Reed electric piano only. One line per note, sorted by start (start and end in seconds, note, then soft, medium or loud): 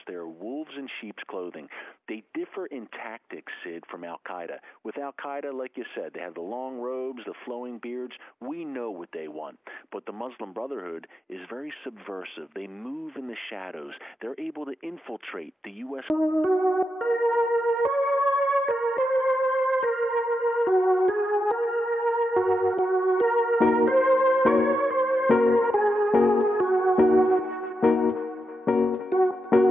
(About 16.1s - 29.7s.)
23.60 23.86 A#3 medium
23.60 23.86 D#4 medium
23.60 23.86 F#4 medium
23.60 23.87 A#4 loud
24.45 24.70 A#3 medium
24.45 24.71 D#4 medium
24.45 24.71 F#4 medium
24.45 24.71 A#4 loud
25.30 25.55 A#3 medium
25.30 25.55 C#4 medium
25.30 25.55 F#4 medium
25.30 25.56 A#4 loud
26.13 26.39 A#3 loud
26.13 26.39 C#4 medium
26.13 26.40 F#4 medium
26.13 26.40 A#4 loud
26.98 27.24 A#3 medium
26.98 27.24 D#4 medium
26.98 27.24 F#4 medium
26.98 27.24 A#4 loud
27.83 28.08 A#3 loud
27.83 28.08 D#4 medium
27.83 28.09 F#4 medium
27.83 28.09 A#4 loud
28.67 28.93 A#3 medium
28.67 28.93 C#4 medium
28.67 28.93 F#4 medium
28.67 28.93 A#4 loud
29.52 29.71 A#3 loud
29.52 29.71 C#4 medium
29.52 29.71 F#4 medium
29.52 29.71 A#4 loud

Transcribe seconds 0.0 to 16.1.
They are wolves in sheep's clothing. They differ in tactics, Sid, from Al Qaeda. With Al Qaeda, like you said, they have the long robes, the flowing beards. We know what they want. But the Muslim Brotherhood is very subversive. They move in the shadows. They're able to infiltrate the U.S.